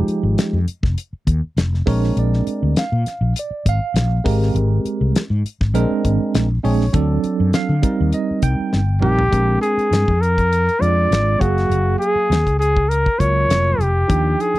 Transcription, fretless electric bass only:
0.08 muted fretless electric bass stroke
0.23 G#1
0.53 F2
0.68 muted fretless electric bass stroke
0.83 F1
1.13 muted fretless electric bass stroke
1.27 D#2
1.44 muted fretless electric bass stroke
1.56 F1
1.87 A#1
2.17 A#1
2.47 muted fretless electric bass stroke
2.63 D2
2.92 A#2
3.06 muted fretless electric bass stroke
3.21 A#1
3.51 muted fretless electric bass stroke
3.65 G#1
3.80 muted fretless electric bass stroke
3.94 A#1
4.25 G#1
4.55 G#1
4.85 muted fretless electric bass stroke
5.01 C2
5.30 G#2
5.45 muted fretless electric bass stroke
5.61 G#1
5.74 A#1
6.04 G#1
6.21 muted fretless electric bass stroke
6.35 A#1
6.64 A#1
6.94 D2
7.24 muted fretless electric bass stroke
7.40 F#2
7.69 D3
8.01 D#2
8.31 muted fretless electric bass stroke
8.43 C2
8.59 muted fretless electric bass stroke
8.74 G1
9.03 A#1
9.32 A#1
9.77 muted fretless electric bass stroke
9.91 G2
10.08 F2
10.81 F2
11.11 G#1
11.41 F#1
11.70 F#1
12.15 muted fretless electric bass stroke
12.30 D#2
12.47 C#2
13.20 C#2
13.49 F1
13.78 F1
14.10 D#2
14.54 muted fretless electric bass stroke

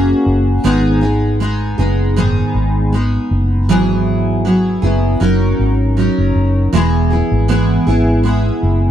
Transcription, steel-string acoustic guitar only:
Already playing: A#3 C#4 F#4 G#4
0.64 G#2 D#3 G#3 B3 D#4 G#4
1.01 G#3 B3 D#4 G#4
1.40 G#3 B3 D#4 G#4
1.78 G#3 B3 D#4 G#4
2.16 G#2 D#3 G#3 B3 D#4 G#4
2.92 G#3 B3 D#4 G#4
3.69 G#2 E3 F#3 B3 E4 G#4
4.45 F#3 B3 E4 G#4
4.82 F#3 B3 E4 G#4
5.20 F#3 C#4 D#4 A#4
5.97 F#3 C#4 D#4 A#4
6.73 E3 G#3 B3 E4 G#4
7.10 B3 E4 G#4
7.48 E3 G#3 B3 E4 G#4
7.87 B3 E4 G#4
8.23 G#3 B3 E4 G#4

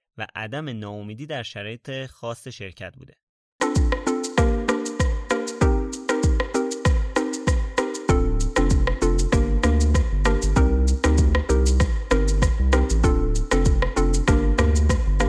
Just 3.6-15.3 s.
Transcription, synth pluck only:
3.62 C4 D4 F4 A4
4.07 C4 D4 F4 A4
4.37 A#3 D4 G4 A#4
4.68 A#3 D4 G4 A#4
5.30 A#3 D4 G4 A#4
5.61 C4 D#4 G4 A#4
6.09 C4 D#4 G4 A#4
6.54 C4 D#4 G4 A#4
7.16 C4 D#4 G4 A#4
7.78 C4 D#4 G4 A#4
8.09 C4 D4 F4 A4
8.57 C4 D4 F4 A4
9.02 C4 D4 F4 A4
9.32 A#3 D4 G4 A#4
9.63 A#3 D4 G4 A#4
10.25 A#3 D4 G4 A#4
10.56 C4 D#4 G4 A#4
11.04 C4 D#4 G4 A#4
11.49 C4 D#4 G4 A#4
12.11 C4 D#4 G4 A#4
12.73 C4 D#4 G4 A#4
13.03 C4 D4 F4 A4
13.52 C4 D4 F4 A4
13.96 C4 D4 F4 A4
14.28 A#3 D4 G4 A#4
14.58 A#3 D4 G4 A#4
15.20 A#3 D4 G4 A#4

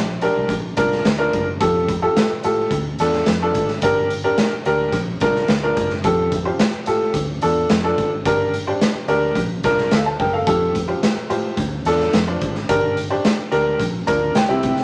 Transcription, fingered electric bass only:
Already playing: A#1
0.37 C2
0.49 A#1
0.78 C2
1.06 D2
1.34 F#1
1.61 F2
2.32 muted fingered electric bass stroke
2.45 A2
2.71 D2
3.00 E2
3.28 F2
3.55 G#1
3.83 G1
4.53 muted fingered electric bass stroke
4.66 D2
4.93 A#1
5.22 C2
5.49 D2
5.77 F#1
6.04 F2
6.74 muted fingered electric bass stroke
6.88 A2
7.15 D2
7.43 E2
7.70 F2
7.99 G#1
8.26 G1
8.95 muted fingered electric bass stroke
9.08 D2
9.36 A#1
9.65 C2
9.92 D2
10.20 F#1
10.47 F2
11.17 muted fingered electric bass stroke
11.30 A2
11.58 D2
11.85 E2
12.13 F2
12.42 G#1
12.70 G1
13.39 muted fingered electric bass stroke
13.52 D2
13.80 A#1
14.09 D2
14.35 C2
14.49 C2
14.64 C3

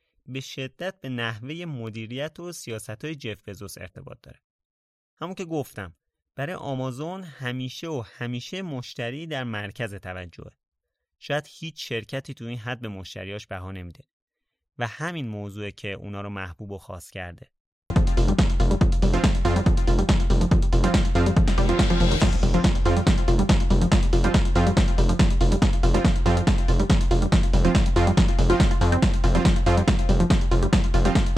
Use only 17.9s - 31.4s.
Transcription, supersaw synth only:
19.14 F3 C4 F4
19.45 F3 C4 F4
20.84 F3 C4 F4
21.15 F3 C4 F4
21.69 F3 C4 F4
21.90 F3 C4 F4
22.54 F3 C4 F4
22.85 F3 C4 F4
24.24 F3 C4 F4
24.56 F3 C4 F4
25.94 F3 C4 F4
26.26 F3 C4 F4
27.65 F3 C4 F4
27.96 F3 C4 F4
28.50 F3 C4 F4
29.35 F3 C4 F4
29.66 F3 C4 F4
31.05 F3 C4 F4

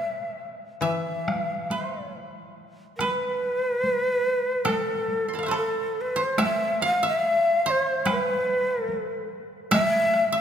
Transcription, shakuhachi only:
Already playing: E5
0.85 E5
2.97 B4
4.65 A4
5.57 A4
6.01 B4
6.24 C5
6.43 E5
6.86 F5
7.08 E5
7.70 C5
8.11 B4
8.72 A#4
8.87 A4
9.73 E5

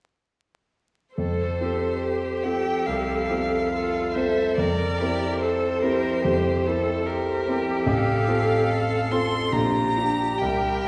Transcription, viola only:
1.18 A4
2.03 G4
2.45 A4
3.72 A4
4.15 C5
4.59 A#4
5.42 A4
5.82 G4
6.24 G4
6.67 A4
7.06 A#4
7.87 A4
9.53 G4
10.42 A#4

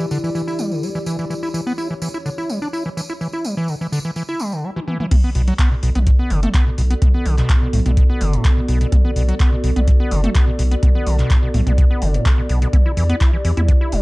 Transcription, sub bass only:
5.35 B1
5.83 B1
5.95 B1
6.30 F#1
6.78 B1
7.26 B1
7.73 B1
7.86 B1
8.21 F#1
8.68 B1
9.16 B1
9.64 B1
9.76 B1
10.11 F#1
10.59 B1
11.06 B1
11.54 B1
11.67 B1
12.02 F#1
12.49 B1
12.97 E2
13.45 E2
13.57 E2
13.92 E1

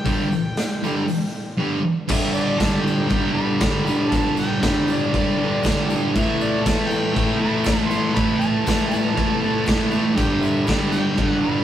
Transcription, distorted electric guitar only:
0.05 G2 D3 G3
0.83 G2 D3 G3
1.57 G2 D3 G3
2.08 G2 D3
2.12 G3
2.59 G2 D3
2.63 G3
3.08 G2 D3
3.12 G3
3.34 G3
3.39 D3
3.60 G2 D3 G3
3.84 G3
3.89 D3
4.10 G2 D3
4.15 G3
4.60 G2 D3
4.64 G3
5.13 G2 D3
5.17 G3
5.38 G3
5.43 D3
5.64 G2 D3
5.69 G3
5.90 G3
5.95 D3
6.14 A2 E3
6.19 A3
6.64 A2 E3 A3
7.14 A2 E3
7.19 A3
7.40 A3
7.45 E3
7.65 A2 E3 A3
7.89 A3
7.94 E3
8.14 A2 E3
8.19 A3
8.65 A2 E3
8.70 A3
9.14 A2 E3
9.18 A3
9.41 A3
9.45 E3
9.65 A2 E3
9.69 A3
9.90 A3
9.95 E3
10.14 G2 D3
10.18 G3
10.65 G2 D3
10.70 G3
11.17 G2 D3
11.22 G3
11.43 G3
11.48 D3

